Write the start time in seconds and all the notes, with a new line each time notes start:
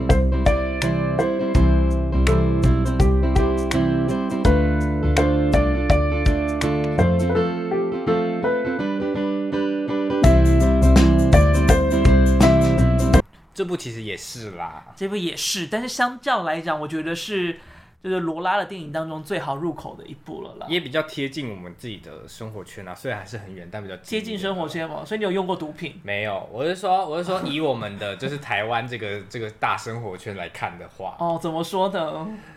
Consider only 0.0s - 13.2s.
Already playing: C4 E4 A4 C5
0.00 G3
0.09 C2 C5, kick, shaker
0.32 G3 C4 E4 C5
0.45 G3 C4 E4 C5 D5, kick, shaker
0.82 C3 E3 G3 C4 E4 C5, finger snap, shaker
1.18 G3 C4 E4 C5, shaker
1.39 G3 C4 E4 C5
1.54 C2 C3 E3 G3 C4 E4 C5, kick, shaker
1.91 shaker
2.12 C2 G3 C4 E4 C5
2.27 C3 E3 G3 C4 E4 A4 C5, finger snap, shaker
2.63 B1 G3 C4 E4 C5, kick, shaker
2.85 G3 C4 E4 C5, shaker
2.99 C2 G4, kick, shaker
3.22 G3 C4 E4 C5
3.35 G3 C4 E4 G4 C5, kick, shaker
3.58 shaker
3.71 C3 E3 G3 C4 E4 C5, finger snap, shaker
4.08 G3 C4 E4 C5, shaker
4.30 G3 C4 E4 C5, shaker
4.45 D2 D3 A3 D4 F4 A4 B4, kick, shaker
4.81 shaker
5.03 D2 D4 F4 A4
5.17 D3 A3 D4 F4 A4 C5, finger snap, shaker
5.53 C2 A3 D4 F4 A4 D5, kick, shaker
5.75 D4 F4 A4
5.90 D2 D5, kick, shaker
6.12 D4 F4 A4
6.26 A3 D4 F4 A4, kick, shaker
6.48 shaker
6.61 D3 A3 D4 F4 A4, finger snap, shaker
6.84 finger snap
6.98 F2 A3 C4 F4 A4 C5, shaker
7.19 C4 F4 A4, shaker
7.29 B4
7.35 F3 A3 C4 F4 A4
7.71 G4
7.92 C4 F4 A4
8.06 F3 A3 C4 F4 A4
8.43 A3 C4 F4 A4 B4
8.65 C4 F4 A4
8.79 G3 D4 G4 B4
9.00 D4 G4 B4
9.14 G3 D4 G4 B4
9.52 G3 D4 G4 B4
9.88 G3 D4 G4 B4
10.10 D4 G4 B4
10.22 C2 C3 E3 G3 C4 E4 G4 C5 E5, kick, shaker
10.26 E5
10.45 shaker
10.60 G3 C4 E4 C5, shaker
10.81 C2 G3 C4 E4 C5, shaker
10.96 C3 E3 G3 C4 E4 C5, snare, shaker
11.19 shaker
11.32 D2 G3 C4 E4 C5 D5, kick, shaker
11.54 G3 C4 E4 C5, shaker
11.68 C5, kick, shaker
11.91 G3 C4 E4 C5, shaker
12.05 C2 G3 C4 E4 C5, kick, shaker
12.26 shaker
12.41 C3 E3 G3 C4 E4 C5 E5, snare, shaker
12.61 snare, shaker
12.77 B1 G3 C4 E4 C5, shaker
12.99 G3 C4 E4 C5, shaker
13.12 C2 C3 E3 G3 C4 E4 G4 C5 E5, kick, shaker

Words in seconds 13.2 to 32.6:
这部其实也是啦，这部也是，但是相较来讲，我觉得是。就是罗拉的电影当中最好入口的一部了啦，也比较贴近我们自己的生活圈啊，虽然还是很远，但比较贴近生活圈嘛。所以你有用过毒品？没有，我是说，我是说， 以我们的就是台湾这个这个大生活圈来看的话，哦，怎么说呢？